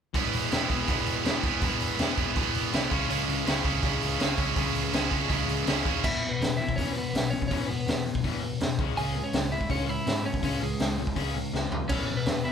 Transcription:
0.14 E1 E2 B2 E3 G#3 B3 E4, kick, open hi-hat
0.33 E1, open hi-hat
0.52 E1 E2 B2 E3 G#3 B3 E4, snare, open hi-hat
0.69 E1 E2 B2 E3 G#3 B3 E4, kick, open hi-hat
0.88 E1 E2 B2 E3 G#3 B3 E4, kick, open hi-hat
1.06 E1, open hi-hat
1.24 E1 E2 B2 E3 G#3 B3 E4, snare, open hi-hat
1.43 E1 E2 B2 E3 G#3 B3 E4, kick, open hi-hat
1.62 E1 E2 B2 E3 G#3 B3 E4, kick, open hi-hat
1.80 E1, open hi-hat
1.98 E1 E2 B2 E3 G#3 B3 E4, snare, open hi-hat
2.17 E1 E2 B2 E3 G#3 B3 E4, kick, open hi-hat
2.35 E1 E2 B2 E3 G#3 B3 E4, kick, open hi-hat
2.55 E1, open hi-hat
2.73 C2 E2 B2 E3 G#3 B3 E4, snare, open hi-hat
2.90 C#2 C#3 G#3 C#4 E4, kick, open hi-hat
3.08 C#2 C#3 G#3 C#4 E4, open hi-hat
3.28 C#2, open hi-hat
3.46 C#2 C#3 G#3 C#4 E4, snare, open hi-hat
3.65 C#2 C#3 G#3 C#4 E4, kick, open hi-hat
3.83 C#2 C#3 G#3 C#4 E4, kick, open hi-hat
4.02 C#2, open hi-hat
4.19 C#2 C#3 G#3 C#4 E4, snare, open hi-hat
4.37 C#2 C#3 G#3 C#4 E4, kick, open hi-hat
4.56 C#2 C#3 G#3 C#4 E4, kick, open hi-hat
4.75 C#2, open hi-hat
4.93 C#2 C#3 G#3 C#4 E4, snare, open hi-hat
5.10 C#2 C#3 G#3 C#4 E4, kick, open hi-hat
5.29 C#2 C#3 G#3 C#4 E4, kick, open hi-hat
5.48 C#2, open hi-hat
5.66 C#2 C#3 G#3 C#4 E4, snare, open hi-hat
5.84 D#2 C#3 G#3 C#4 E4, kick, open hi-hat
6.03 E1 E2 B2 E3 E4 E5, kick, crash
6.22 E2 B2
6.29 B3 B4
6.40 E1 E2 B2, snare, open hi-hat
6.57 E2 B2 E4 E5
6.69 kick
6.76 E1 E2 B2 E3 C#4 C#5, kick, open hi-hat
6.93 E2 B2 B4
6.97 B3
7.14 B1 E2 B2, snare, open hi-hat
7.30 E2 B2 C#4 C#5
7.42 kick
7.48 E1 E2 B2 E3 C#4 C#5, kick, open hi-hat
7.67 E1 E2 B2 B3 B4
7.87 E1 E2 B2, snare, open hi-hat
8.06 E2 B2
8.15 kick
8.24 E1 E2 B2 E3, kick, open hi-hat
8.43 E2 B2
8.60 E1 E2 B2, snare, open hi-hat
8.79 C#2 C#3 G#3 C#4, kick
8.97 C#2 C#3 G#3 C#4 G#4 G#5, open hi-hat
9.16 C#3 G#3
9.24 C#4 C#5
9.33 C#2 C#3 G#3, snare, open hi-hat
9.51 C#3 G#3 E4 E5
9.61 kick
9.69 C#2 C#3 G#3 C#4 C#5, kick, open hi-hat
9.87 C#3 G#3 E4 E5
10.06 G#2 C#3 G#3, snare, open hi-hat
10.24 C#3 G#3 C#4 C#5
10.34 kick
10.42 C#2 C#3 G#3 C#4 C#5, kick, open hi-hat
10.61 C#2 C#3 G#3 G#4
10.79 C#2 C#3 G#3, snare, open hi-hat
10.98 C#3 G#3
11.07 kick
11.16 C#2 C#3 G#3 C#4, kick, open hi-hat
11.36 C#3 G#3
11.53 C#2 C#3 G#3, snare
11.71 D#2 C#3 G#3, floor tom
11.89 E1 E2 B2 E3 C#4 C#5, kick, open hi-hat, crash
12.08 E2 B2
12.16 B3 B4
12.26 E1 E2 B2, snare, open hi-hat
12.44 E2 B2 E4 E5

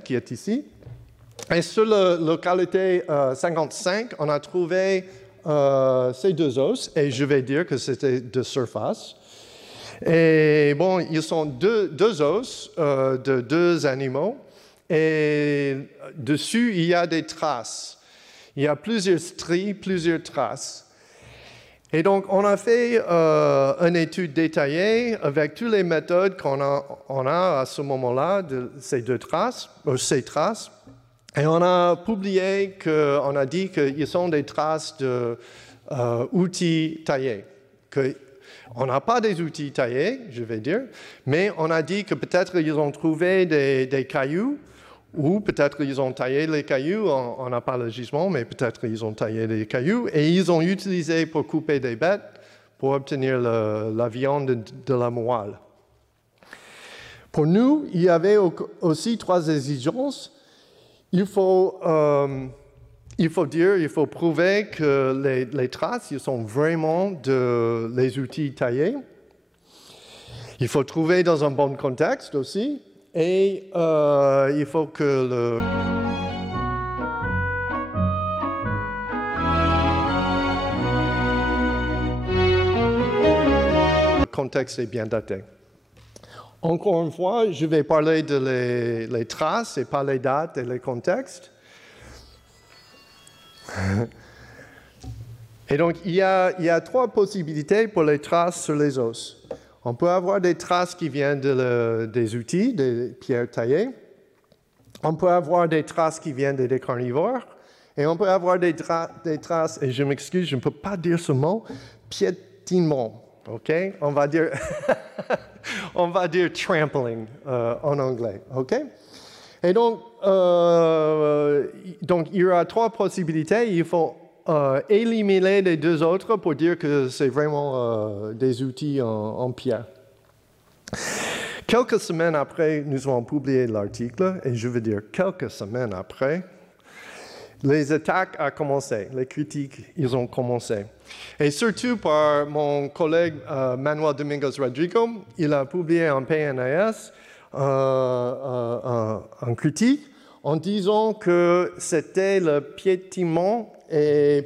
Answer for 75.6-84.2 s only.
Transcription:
Already playing: F#1 F#2 A#3 C#4 A#4 F#5
75.79 F#5
76.05 G#5
76.30 F#5
76.53 B1 B2 F#4
76.99 B3 D#4 A#4 F#5
77.24 F#1 F#2 B4
77.71 B3 D#4 C#5 F#5
77.95 F#1 F#2 D#5
78.41 C#4 E4 C#5 A#5
78.65 G#1 G#2 B4
79.12 B3 D#4 G#4 G#5
79.35 E1 E2 C#4 E4 G#5
79.84 G#4
80.06 F#1 F#2 C#4 A#4 F#5
80.56 C#5
80.79 B1 B2 B3 D#4 B4 F#5
82.26 F#1 F#3 F#4
82.75 A#1 A#3 A#4
82.98 B1 B3 G#4 B4
83.22 D#2 D#4 D#5
83.46 C#2 C#4 C#5
83.70 D#2 D#4 F#4 D#5
84.18 C#2 C#4 C#5

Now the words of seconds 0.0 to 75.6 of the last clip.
qui est ici. Et sur la localité 55, euh, on a trouvé euh, ces deux os, et je vais dire que c'était de surface. Et bon, ils sont deux, deux os euh, de deux animaux, et dessus, il y a des traces. Il y a plusieurs stries, plusieurs traces. Et donc, on a fait une étude détaillée avec toutes les méthodes qu'on a, à ce moment-là de ces deux traces, ces traces. Et on a publié qu'on a dit qu'ils sont des traces d'outils euh, taillés. Que on n'a pas des outils taillés, je vais dire, mais on a dit que peut-être ils ont trouvé des, cailloux Ou peut-être ils ont taillé les cailloux, on n'a pas le gisement, mais peut-être ils ont taillé les cailloux et ils ont utilisé pour couper des bêtes pour obtenir la viande de, la moelle. Pour nous, il y avait aussi trois exigences. Il faut, euh, il faut dire, il faut prouver que les, traces ils sont vraiment de les outils taillés. Il faut trouver dans un bon contexte aussi. Et euh, il faut que le